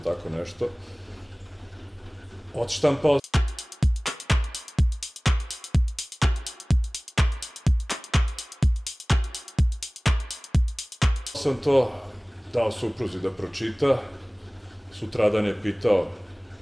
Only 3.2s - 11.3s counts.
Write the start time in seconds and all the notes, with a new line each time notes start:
3.24 closed hi-hat
3.35 kick, clap, closed hi-hat
3.48 closed hi-hat
3.59 open hi-hat
3.72 closed hi-hat
3.83 kick, closed hi-hat
3.96 closed hi-hat
4.07 clap, open hi-hat
4.20 closed hi-hat
4.31 kick, clap, closed hi-hat
4.44 closed hi-hat
4.55 open hi-hat
4.68 closed hi-hat
4.79 kick, closed hi-hat
4.92 closed hi-hat
5.03 open hi-hat
5.16 closed hi-hat
5.27 kick, clap, closed hi-hat
5.40 closed hi-hat
5.51 open hi-hat
5.64 closed hi-hat
5.75 kick, closed hi-hat
5.88 closed hi-hat
5.99 open hi-hat
6.12 closed hi-hat
6.22 kick, clap, closed hi-hat
6.36 closed hi-hat
6.47 open hi-hat
6.60 closed hi-hat
6.71 kick, closed hi-hat
6.84 closed hi-hat
6.95 open hi-hat
7.08 closed hi-hat
7.18 kick, clap, closed hi-hat
7.32 closed hi-hat
7.43 open hi-hat
7.56 closed hi-hat
7.67 kick, closed hi-hat
7.80 closed hi-hat
7.90 clap, open hi-hat
8.04 closed hi-hat
8.14 kick, clap, closed hi-hat
8.28 closed hi-hat
8.39 open hi-hat
8.52 closed hi-hat
8.63 kick, closed hi-hat
8.76 closed hi-hat
8.87 open hi-hat
9.00 closed hi-hat
9.10 kick, clap, closed hi-hat
9.24 closed hi-hat
9.35 open hi-hat
9.48 closed hi-hat
9.59 kick, closed hi-hat
9.72 closed hi-hat
9.83 open hi-hat
9.96 closed hi-hat
10.07 kick, clap, closed hi-hat
10.20 closed hi-hat
10.31 open hi-hat
10.44 closed hi-hat
10.55 kick, closed hi-hat
10.68 closed hi-hat
10.79 open hi-hat
10.92 closed hi-hat
11.03 kick, clap, closed hi-hat
11.16 closed hi-hat
11.27 open hi-hat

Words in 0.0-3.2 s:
tako nešto. Odštampao